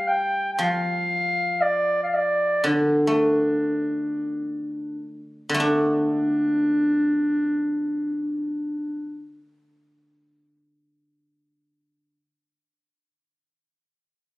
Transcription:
Already playing: guzheng G3
0.08 clarinet G5
0.53 clarinet G5
0.59 guzheng F3
0.63 clarinet F5
1.61 clarinet D5
2.03 clarinet F5
2.14 clarinet D5
2.64 guzheng D3, clarinet D4
3.07 guzheng A3
5.49 guzheng D3
5.54 guzheng A3
5.60 guzheng D4, clarinet D4

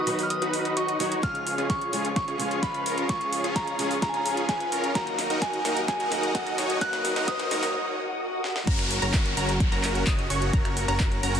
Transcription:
Already playing: string section F#4 B4 D#5 B5, synth bell D#6
0.06 analog synth bass B1, steel-string acoustic guitar D#3 F#3 B3 F#4, supersaw synth D#4 F#4 B4, open hi-hat
0.19 open hi-hat
0.23 synth bell F6
0.30 synth bell D#6, closed hi-hat
0.42 analog synth bass B1, supersaw synth D#4 F#4 B4, closed hi-hat
0.53 open hi-hat
0.65 closed hi-hat
0.77 analog synth bass B1, supersaw synth D#4 F#4 D#5, synth bell C#6, closed hi-hat
0.88 closed hi-hat
0.99 analog synth bass B1, steel-string acoustic guitar D#3 F#3 B3 F#4, supersaw synth D#4 F#4 C#5, open hi-hat
1.12 closed hi-hat
1.22 analog synth bass C#2, steel-string acoustic guitar C#3 F3 G#3 F4, supersaw synth C#4 F4 G#4, string section G#4 C#5 F5 C#6, synth bell F6, kick, snare, closed hi-hat, riser
1.35 closed hi-hat
1.47 open hi-hat
1.58 analog synth bass C#2, supersaw synth C#4 F4 G#4, closed hi-hat
1.70 synth bell C#6, kick, snare, closed hi-hat
1.81 closed hi-hat
1.92 analog synth bass C#2, steel-string acoustic guitar C#3 F3 G#3 F4, supersaw synth C#4 F4 G#4, open hi-hat
2.05 closed hi-hat
2.16 synth bell C#6, kick, snare, closed hi-hat
2.28 analog synth bass C#2, supersaw synth C#4 F4 G#4, closed hi-hat
2.38 steel-string acoustic guitar C#3 F3 G#3 F4, open hi-hat
2.51 closed hi-hat
2.63 analog synth bass C#2, synth bell B5, kick, snare, closed hi-hat
2.74 closed hi-hat
2.86 analog synth bass C#2, supersaw synth C#4 F4 A#4, open hi-hat
2.98 closed hi-hat
3.08 analog synth bass C#2, steel-string acoustic guitar C#3 F3 G#3 F4, supersaw synth C#4, synth bell C#6, kick, snare, closed hi-hat
3.21 closed hi-hat
3.33 open hi-hat
3.44 analog synth bass C#2, supersaw synth C#4 F4 G#4, closed hi-hat
3.56 synth bell A#5, kick, snare, closed hi-hat
3.67 closed hi-hat
3.78 analog synth bass C#2, steel-string acoustic guitar C#3 F3 G#3 F4, supersaw synth C#4 F4 G#4, open hi-hat
3.91 open hi-hat
4.02 synth bell A#5, kick, snare, closed hi-hat
4.09 synth bell G#5
4.14 analog synth bass C#2, supersaw synth C#4 F4 G#4, synth bell A#5, closed hi-hat
4.26 open hi-hat
4.37 closed hi-hat
4.49 analog synth bass C#2, supersaw synth B4, synth bell G#5, kick, snare, closed hi-hat
4.60 closed hi-hat
4.72 analog synth bass C#2, supersaw synth C#4 F4 A#4, open hi-hat
4.84 closed hi-hat
4.94 analog synth bass D#2, steel-string acoustic guitar D#3 F#3 A#3 F#4, string section A#4 D#5 F#5 D#6, synth bell A#5, kick, snare, closed hi-hat
5.07 closed hi-hat
5.19 snare, open hi-hat
5.30 analog synth bass D#2, supersaw synth D#4 F#4 A#4, closed hi-hat
5.42 synth bell G#5, kick, snare, closed hi-hat
5.53 closed hi-hat
5.64 analog synth bass D#2, steel-string acoustic guitar D#3 F#3 A#3 F#4, supersaw synth D#4 F#4 A#4, snare, open hi-hat
5.77 closed hi-hat
5.88 synth bell G#5, kick, snare, closed hi-hat
6.00 analog synth bass D#2, supersaw synth D#4 F#4 A#4, closed hi-hat
6.10 steel-string acoustic guitar D#3 F#3 A#3 F#4, snare, open hi-hat
6.23 closed hi-hat
6.35 analog synth bass D#2, supersaw synth D#4 F#4 D#5, synth bell F#5, kick, snare, closed hi-hat
6.47 closed hi-hat
6.58 analog synth bass D#2, supersaw synth D#4 F#4 C#5, snare, open hi-hat
6.70 closed hi-hat
6.80 analog synth bass D#2, steel-string acoustic guitar D#3 F#3 A#3 F#4, supersaw synth D#4 F#4 A#4, synth bell F#6, kick, snare, closed hi-hat
6.93 snare, closed hi-hat
7.05 snare, open hi-hat
7.16 analog synth bass D#2, supersaw synth D#4 F#4 A#4, snare, closed hi-hat
7.28 synth bell D#6, kick, snare, closed hi-hat
7.39 snare, closed hi-hat
7.50 analog synth bass D#2, steel-string acoustic guitar D#3 F#3 A#3 F#4, supersaw synth D#4 F#4 A#4, snare, open hi-hat
7.63 snare, open hi-hat
7.74 swell
8.44 snare
8.56 snare
8.67 analog synth bass F#1, string section C#3 F#3 A#3 F#4 A#4, supersaw synth C#4 F#4 A#4, synth pluck A#5, kick, closed hi-hat, crash, downlifter
8.79 finger snap, closed hi-hat
8.91 open hi-hat
9.02 analog synth bass F#1, supersaw synth C#4 F#4 A#4, synth pluck A#5, closed hi-hat
9.14 kick, clap, closed hi-hat
9.26 closed hi-hat
9.37 analog synth bass F#1, supersaw synth C#4 F#4 A#4, synth pluck A#5, open hi-hat
9.49 closed hi-hat
9.60 kick, closed hi-hat
9.72 analog synth bass F#1, supersaw synth C#4 F#4 A#4, synth pluck A#5, closed hi-hat
9.84 clap, open hi-hat
9.95 closed hi-hat
10.07 analog synth bass F#1, supersaw synth D#5, synth pluck D#6, kick, clap, closed hi-hat
10.19 closed hi-hat
10.30 analog synth bass F#1, supersaw synth C#4 F#4 C#5, synth pluck C#6, open hi-hat
10.42 closed hi-hat
10.53 analog synth bass F#1, supersaw synth C#4 F#4 A#4, synth pluck A#5, kick, closed hi-hat
10.65 finger snap, closed hi-hat
10.77 open hi-hat
10.88 analog synth bass F#1, supersaw synth C#4 F#4 A#4, synth pluck A#5, closed hi-hat
11.00 kick, clap, closed hi-hat
11.12 closed hi-hat
11.23 analog synth bass F#1, supersaw synth C#4 F#4 A#4, synth pluck A#5, open hi-hat
11.35 open hi-hat

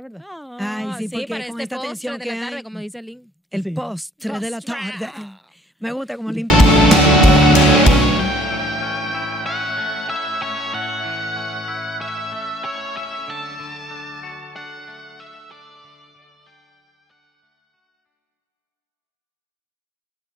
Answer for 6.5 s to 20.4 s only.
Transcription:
Already playing: fingered electric bass A1, felt piano A4, string section A4 F#5 C#6 E6
6.54 lead electric guitar A4
6.59 distorted electric guitar D3 F#3 A3 D4, lead electric guitar A4, kick, ride
6.69 lead electric guitar A4
6.77 lead electric guitar A4
6.86 lead electric guitar A4
6.91 fingered electric bass D2, distorted electric guitar D3 F#3 A3 D4, lead electric guitar F#4, felt piano D5, snare, ride
6.98 lead electric guitar F#4
7.06 lead electric guitar F#4
7.13 lead electric guitar F#4
7.21 fingered electric bass D2, distorted electric guitar D3 F#3 A3, lead electric guitar F#4, felt piano C#5, kick, ride
7.25 distorted electric guitar D4, lead electric guitar F#4
7.37 lead electric guitar F#4
7.43 lead electric guitar F#4
7.54 distorted electric guitar D3 F#3 A3 D4, lead electric guitar C#4, ride
7.62 lead electric guitar C#4
7.69 lead electric guitar C#4
7.76 lead electric guitar C#4
7.85 fingered electric bass B1, distorted electric guitar D3 F#3 A3 D4, lead electric guitar C#4 C#5, felt piano B4, kick, ride
7.92 lead electric guitar C#4
8.17 string section A2 A3 C#5 E5, clean electric guitar A2, lead electric guitar G5
8.50 clean electric guitar E3
8.82 clean electric guitar C#4
9.14 clean electric guitar E4
9.46 clean electric guitar C#4, lead electric guitar F#5
9.77 clean electric guitar A3
10.09 clean electric guitar E4, lead electric guitar E5
10.41 clean electric guitar C#4, lead electric guitar C#5
10.73 clean electric guitar A2, lead electric guitar F#5
11.05 clean electric guitar E3
11.36 clean electric guitar C#4
11.68 clean electric guitar E4
12.00 clean electric guitar C#4, lead electric guitar E5
12.32 clean electric guitar A3
12.64 clean electric guitar E4, lead electric guitar C#5
12.96 clean electric guitar C#4, lead electric guitar E5
13.27 string section D2 D3 F#3 A4, clean electric guitar D3, lead electric guitar A5
13.59 clean electric guitar D3
13.91 clean electric guitar D4
14.23 clean electric guitar F#4
14.55 clean electric guitar D4, lead electric guitar F#5
14.88 clean electric guitar A3
15.20 lead electric guitar E5
15.51 clean electric guitar D4, lead electric guitar D5
15.83 clean electric guitar D3
16.15 clean electric guitar D3
16.47 clean electric guitar D4, lead electric guitar G5
17.10 clean electric guitar D4, lead electric guitar F#5
17.42 clean electric guitar A3
17.74 clean electric guitar F#4
18.05 clean electric guitar D4

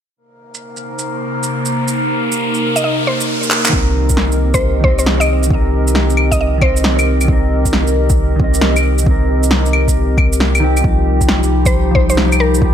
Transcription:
0.16 ambient pad C3 A#3 D#4 C5, synth texture A#3 A#4, riser
0.55 shaker
0.77 shaker
0.99 shaker
1.43 shaker
1.66 shaker
1.88 shaker
1.95 ambient pad A#4
2.32 shaker
2.54 shaker
2.76 synth pluck D#5, shaker
2.84 synth pluck D#5
3.07 synth pluck C5
3.21 shaker
3.43 shaker
3.51 clap
3.65 clean electric guitar D#3, clap, shaker
3.72 sub bass C2, ambient pad C4 G4 A#4 D#5, clean electric guitar C4, kick
3.77 clean electric guitar A#4
4.09 kick, shaker
4.17 snare
4.32 shaker
4.54 synth pluck C5, kick, shaker
4.80 clean electric guitar D#3 C4, synth pluck C5, kick
4.88 clean electric guitar D#5
4.99 synth pluck C5, shaker
5.06 snare
5.20 synth pluck D#5, claves, shaker
5.43 clean electric guitar D#3, shaker
5.50 clean electric guitar C4, kick
5.55 clean electric guitar A#4
5.88 shaker
5.95 snare
6.10 shaker
6.17 claves
6.32 synth pluck D#5, kick, shaker
6.41 synth pluck D#5
6.58 clean electric guitar D#3 C4, kick, claves
6.62 synth pluck C5, clean electric guitar D#5
6.77 shaker
6.84 snare
6.99 claves, shaker
7.21 clean electric guitar D#3, claves, shaker
7.28 clean electric guitar C4, kick
7.33 clean electric guitar A#4
7.65 kick, shaker
7.73 snare
7.87 shaker
8.10 kick, shaker
8.36 clean electric guitar D#3, kick
8.40 clean electric guitar C4
8.44 clean electric guitar D#5
8.54 shaker
8.61 snare
8.76 claves, shaker
8.98 shaker
9.03 clean electric guitar D#3 C4, kick
9.11 clean electric guitar A#4
9.43 shaker
9.51 snare
9.66 shaker
9.73 claves
9.88 kick, shaker
10.18 kick, claves
10.33 shaker
10.40 snare
10.55 claves, shaker
10.60 clean electric guitar D#3 C4
10.64 clean electric guitar G4
10.77 clean electric guitar F3, claves, shaker
10.84 sub bass C2, synth texture G3 G4, ambient pad D#4 F4, clean electric guitar D#4, kick
10.89 clean electric guitar G4
11.21 kick, shaker
11.29 snare
11.43 shaker
11.66 synth pluck C5, kick, shaker
11.91 clean electric guitar F3, synth pluck C5
11.95 clean electric guitar D#4 C5, kick
12.10 synth pluck C5, shaker
12.17 snare
12.32 claves, shaker
12.40 synth pluck A#4
12.54 clean electric guitar F3, shaker
12.61 clean electric guitar D#4 G4, kick

